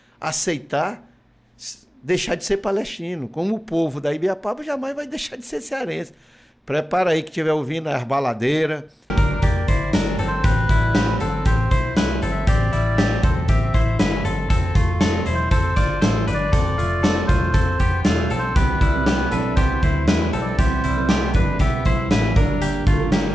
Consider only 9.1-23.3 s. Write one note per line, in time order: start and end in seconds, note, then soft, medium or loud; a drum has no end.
9.10 9.39 A#4 medium
9.17 9.39 G1 medium
9.17 9.44 D4 soft
9.17 9.43 A#4 medium
9.17 kick medium
9.17 closed hi-hat medium
9.42 9.64 F1 medium
9.42 9.69 A#3 medium
9.42 9.68 G4 medium
9.42 9.90 D5 medium
9.42 kick medium
9.42 closed hi-hat medium
9.68 9.90 G1 medium
9.68 9.94 E4 medium
9.68 9.94 C5 medium
9.68 kick medium
9.68 closed hi-hat medium
9.93 10.15 G1 medium
9.93 10.20 D4 medium
9.93 10.19 A#4 medium
9.93 snare loud
9.93 closed hi-hat medium
10.19 10.41 G1 medium
10.19 10.44 C4 medium
10.19 10.44 A4 medium
10.19 closed hi-hat medium
10.27 10.45 C5 medium
10.44 10.66 A1 medium
10.44 10.70 C4 medium
10.44 10.70 G4 medium
10.44 11.16 B4 loud
10.44 kick loud
10.44 closed hi-hat loud
10.69 11.13 A1 loud
10.69 10.96 G3 medium
10.69 10.95 E4 medium
10.69 kick medium
10.69 closed hi-hat medium
10.95 11.20 C4 medium
10.95 11.20 G4 medium
10.95 snare loud
10.95 closed hi-hat medium
11.20 11.42 G1 medium
11.20 11.46 C4 medium
11.20 11.46 A4 medium
11.20 11.47 A4 medium
11.20 closed hi-hat medium
11.45 11.67 A1 medium
11.45 11.72 C4 medium
11.45 11.71 G4 medium
11.45 11.94 C5 medium
11.45 kick medium
11.45 closed hi-hat medium
11.71 11.93 B1 medium
11.71 11.97 E4 soft
11.71 11.97 C5 medium
11.71 kick medium
11.71 closed hi-hat medium
11.96 12.18 C2 medium
11.96 12.23 E4 medium
11.96 12.22 B4 medium
11.96 snare loud
11.96 closed hi-hat medium
12.21 12.43 G1 medium
12.21 12.47 C4 soft
12.21 12.48 A4 medium
12.21 closed hi-hat medium
12.32 12.47 E5 medium
12.47 12.69 A1 medium
12.47 12.73 C4 medium
12.47 12.73 G4 medium
12.47 13.26 D5 loud
12.47 kick loud
12.47 closed hi-hat loud
12.73 13.16 A1 medium
12.73 12.98 G3 soft
12.73 12.98 E4 medium
12.73 closed hi-hat medium
12.98 13.23 C4 medium
12.98 13.23 G4 medium
12.98 snare medium
12.98 closed hi-hat medium
13.23 13.45 E1 medium
13.23 13.49 C4 soft
13.23 13.49 A4 medium
13.23 13.34 C5 medium
13.23 kick loud
13.23 closed hi-hat medium
13.48 13.70 A1 medium
13.48 13.75 C4 medium
13.48 13.74 G4 medium
13.48 13.96 E5 medium
13.48 kick medium
13.48 closed hi-hat medium
13.74 13.96 A1 medium
13.74 13.99 E4 medium
13.74 13.99 C5 medium
13.74 kick medium
13.74 closed hi-hat medium
13.99 14.25 E4 medium
13.99 14.24 B4 medium
13.99 snare loud
13.99 closed hi-hat medium
14.25 14.46 G1 medium
14.25 14.50 C4 soft
14.25 14.49 A4 medium
14.25 closed hi-hat medium
14.50 14.72 F1 medium
14.50 14.76 C4 medium
14.50 14.75 A4 medium
14.50 kick medium
14.50 closed hi-hat loud
14.75 15.18 F1 medium
14.75 15.01 A3 medium
14.75 15.01 F4 medium
14.75 kick medium
14.75 closed hi-hat medium
15.01 15.27 C4 medium
15.01 15.26 A4 medium
15.01 snare loud
15.01 closed hi-hat medium
15.26 15.48 E1 medium
15.26 15.52 E4 soft
15.26 15.51 C5 medium
15.26 closed hi-hat medium
15.35 15.49 C5 medium
15.51 15.73 F1 medium
15.51 15.77 C4 medium
15.51 15.76 A4 medium
15.51 16.03 C5 medium
15.51 kick medium
15.51 closed hi-hat medium
15.76 15.98 G1 medium
15.76 16.02 F4 medium
15.76 16.01 D5 medium
15.76 kick medium
15.76 snare soft
15.76 closed hi-hat medium
16.01 16.24 A1 medium
16.01 16.28 E4 soft
16.01 16.25 A4 medium
16.01 16.27 C5 medium
16.01 snare loud
16.01 closed hi-hat medium
16.27 16.49 G1 medium
16.27 16.53 D4 medium
16.27 16.53 B4 medium
16.27 closed hi-hat medium
16.34 17.24 D5 loud
16.52 16.75 F1 loud
16.52 16.78 C4 medium
16.52 16.78 A4 medium
16.52 kick loud
16.52 closed hi-hat loud
16.78 17.21 F1 medium
16.78 17.04 A3 soft
16.78 17.04 F4 medium
16.78 closed hi-hat medium
17.03 17.29 C4 medium
17.03 17.29 A4 medium
17.03 snare loud
17.03 closed hi-hat medium
17.27 17.51 E1 medium
17.27 17.55 A3 soft
17.27 17.54 F4 medium
17.27 18.00 C5 medium
17.27 kick medium
17.27 closed hi-hat medium
17.54 17.76 F1 medium
17.54 17.80 C4 medium
17.54 17.80 A4 medium
17.54 kick medium
17.54 closed hi-hat medium
17.79 18.01 F1 medium
17.79 18.05 B3 medium
17.79 18.05 G4 medium
17.79 kick medium
17.79 closed hi-hat medium
18.05 18.27 E1 medium
18.05 18.31 A3 medium
18.05 18.31 F4 medium
18.05 snare loud
18.05 closed hi-hat medium
18.30 18.52 B1 medium
18.30 18.57 C4 medium
18.30 18.56 A4 medium
18.30 closed hi-hat medium
18.38 18.56 C5 medium
18.55 18.77 C2 medium
18.55 18.94 C3 medium
18.55 18.94 E3 medium
18.55 18.94 G3 medium
18.55 18.82 B3 medium
18.55 18.94 C4 medium
18.55 18.93 E4 medium
18.55 18.81 G4 medium
18.55 19.34 B4 loud
18.55 18.92 B4 medium
18.55 kick loud
18.55 closed hi-hat loud
18.81 19.24 C2 medium
18.81 19.07 G3 medium
18.81 19.07 E4 medium
18.81 kick medium
18.81 closed hi-hat medium
18.94 19.05 G3 soft
18.94 19.06 C4 soft
18.94 19.06 E4 soft
18.94 19.06 B4 soft
19.06 19.31 G3 medium
19.06 19.33 B3 medium
19.06 19.31 C4 medium
19.06 19.32 E4 soft
19.06 19.32 G4 medium
19.06 19.33 B4 medium
19.06 snare medium
19.06 closed hi-hat medium
19.31 19.54 B1 medium
19.31 19.82 G3 medium
19.31 19.82 C4 medium
19.31 19.58 D4 medium
19.31 19.83 E4 medium
19.31 19.55 A4 medium
19.31 19.57 B4 medium
19.31 19.84 B4 medium
19.31 closed hi-hat medium
19.56 19.79 C2 medium
19.56 19.83 B3 medium
19.56 19.83 G4 medium
19.56 20.04 C5 medium
19.56 kick medium
19.56 closed hi-hat medium
19.82 20.08 D2 medium
19.82 20.07 G3 medium
19.82 20.08 C4 medium
19.82 20.09 E4 medium
19.82 20.08 E4 soft
19.82 20.09 B4 medium
19.82 20.08 C5 medium
19.82 kick medium
19.82 closed hi-hat medium
20.07 20.29 E2 medium
20.07 20.59 G3 medium
20.07 20.58 C4 soft
20.07 20.34 E4 medium
20.07 20.58 E4 medium
20.07 20.33 B4 medium
20.07 20.60 B4 medium
20.07 snare loud
20.07 closed hi-hat medium
20.33 20.55 B1 medium
20.33 20.59 C4 soft
20.33 20.59 A4 medium
20.33 closed hi-hat medium
20.41 20.59 D5 medium
20.58 20.80 C2 medium
20.58 20.97 C3 medium
20.58 20.97 E3 medium
20.58 20.97 G3 medium
20.58 20.84 B3 medium
20.58 20.97 C4 medium
20.58 20.97 E4 medium
20.58 20.84 G4 medium
20.58 21.31 C5 medium
20.58 kick loud
20.58 closed hi-hat medium
20.84 21.36 C2 medium
20.84 21.10 G3 medium
20.84 21.09 E4 medium
20.84 closed hi-hat medium
20.97 21.09 G3 soft
20.97 21.10 C4 medium
20.97 21.10 E4 soft
20.97 21.10 B4 soft
21.09 21.34 G3 soft
21.09 21.35 B3 medium
21.09 21.34 C4 medium
21.09 21.35 E4 medium
21.09 21.35 G4 medium
21.09 21.35 B4 soft
21.09 snare loud
21.09 closed hi-hat medium
21.34 21.56 G1 medium
21.34 21.86 G3 medium
21.34 21.85 C4 medium
21.34 21.61 D4 medium
21.34 21.86 E4 medium
21.34 21.58 B4 medium
21.34 21.60 B4 medium
21.34 21.86 B4 medium
21.34 kick medium
21.34 closed hi-hat medium
21.59 21.82 B1 medium
21.59 21.86 B3 medium
21.59 21.86 G4 medium
21.59 22.07 E5 medium
21.59 kick medium
21.59 closed hi-hat medium
21.85 22.07 B1 medium
21.85 22.10 G3 medium
21.85 22.11 C4 medium
21.85 22.11 E4 medium
21.85 22.12 B4 medium
21.85 22.11 C5 medium
21.85 kick medium
21.85 closed hi-hat medium
22.11 22.32 A1 medium
22.11 22.35 G3 medium
22.11 22.36 C4 medium
22.11 22.37 E4 medium
22.11 22.36 E4 medium
22.11 22.36 B4 medium
22.11 snare loud
22.11 closed hi-hat medium
22.36 22.79 G1 medium
22.36 23.04 G3 medium
22.36 23.00 D4 medium
22.36 22.62 D4 medium
22.36 22.99 F4 medium
22.36 22.62 A#4 medium
22.36 22.98 A#4 medium
22.36 kick medium
22.36 closed hi-hat medium
22.62 22.87 A#3 medium
22.62 22.86 G4 medium
22.62 closed hi-hat loud
22.87 23.30 G1 loud
22.87 23.13 A3 medium
22.87 23.12 F4 medium
22.87 kick medium
22.87 closed hi-hat medium
23.00 23.12 D4 soft
23.00 23.12 F4 soft
23.00 23.12 A#4 medium
23.12 23.35 G3 medium
23.12 23.35 A#3 medium
23.12 23.35 D4 medium
23.12 23.35 F4 medium
23.12 23.35 G4 medium
23.12 23.35 A#4 medium
23.12 snare loud
23.12 closed hi-hat medium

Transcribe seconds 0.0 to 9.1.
aceitar deixar de ser palestino. Como o povo da Ibiapaba jamais vai deixar de ser cearense. Prepara aí que estiver ouvindo as baladeiras,